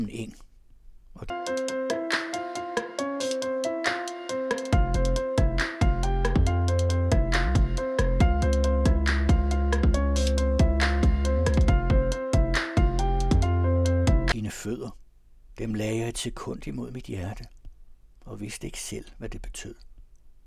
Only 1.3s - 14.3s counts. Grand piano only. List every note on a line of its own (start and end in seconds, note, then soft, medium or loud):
1.30 1.45 F4 medium
1.30 1.44 F5 loud
1.47 1.66 C4 medium
1.47 1.66 C5 medium
1.68 1.88 C4 medium
1.68 1.88 C5 medium
1.90 2.31 E4 medium
1.90 2.31 E5 medium
2.33 2.53 F4 medium
2.33 2.53 F5 medium
2.55 2.96 F4 medium
2.55 2.96 F5 medium
2.98 3.18 C#4 medium
2.98 3.18 C#5 medium
3.20 3.40 C4 medium
3.20 3.40 C5 medium
3.42 3.62 C4 medium
3.42 3.61 C5 medium
3.64 3.84 E4 medium
3.64 3.84 E5 medium
3.86 4.27 F4 medium
3.86 4.26 F5 medium
4.29 4.70 C4 medium
4.29 4.70 C5 medium
4.73 4.92 F4 medium
4.73 4.92 F5 medium
4.95 5.14 C4 medium
4.95 5.14 C5 medium
5.16 5.36 C4 medium
5.16 5.35 C5 medium
5.38 5.79 E4 medium
5.38 5.79 E5 medium
5.81 6.01 F4 medium
5.81 6.01 F5 medium
6.03 6.44 G4 medium
6.03 6.44 G5 medium
6.46 6.66 F4 medium
6.46 6.66 F5 medium
6.68 6.88 C4 medium
6.68 6.88 C5 medium
6.89 7.09 C4 medium
6.89 7.09 C5 medium
7.11 7.31 E4 medium
7.11 7.31 E5 medium
7.34 7.75 F4 medium
7.34 7.74 F5 medium
7.78 8.19 C4 medium
7.78 8.18 C5 medium
8.21 8.40 F4 medium
8.21 8.40 F5 loud
8.42 8.62 C4 medium
8.42 8.62 C5 medium
8.64 8.84 C4 medium
8.64 8.83 C5 medium
8.86 9.27 E4 medium
8.86 9.27 E5 medium
9.29 9.49 F4 medium
9.29 9.48 F5 medium
9.51 9.92 F4 medium
9.51 9.92 F5 medium
9.94 10.14 C#4 medium
9.94 10.14 C#5 medium
10.16 10.36 C4 medium
10.16 10.35 C5 medium
10.37 10.57 C4 medium
10.37 10.57 C5 medium
10.60 10.80 E4 medium
10.60 10.79 E5 medium
10.81 11.23 F4 medium
10.81 11.22 F5 loud
11.25 11.66 C4 medium
11.25 11.66 C5 medium
11.68 11.88 F4 medium
11.68 11.88 F5 medium
11.90 12.10 C4 medium
11.90 12.10 C5 medium
12.12 12.31 C4 medium
12.12 12.31 C5 medium
12.33 12.75 E4 medium
12.33 12.74 E5 medium
12.77 12.97 F4 medium
12.77 12.96 F5 medium
12.99 13.40 G4 medium
12.99 13.40 G5 medium
13.42 13.62 F4 medium
13.42 13.62 F5 medium
13.64 13.84 C4 medium
13.64 13.83 C5 medium
13.85 14.05 C4 medium
13.85 14.05 C5 medium
14.07 14.27 E4 medium
14.07 14.27 E5 medium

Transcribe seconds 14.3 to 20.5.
dine fødder, dem lagde jeg et sekund imod mit hjerte, og vidste ikke selv, hvad det betød.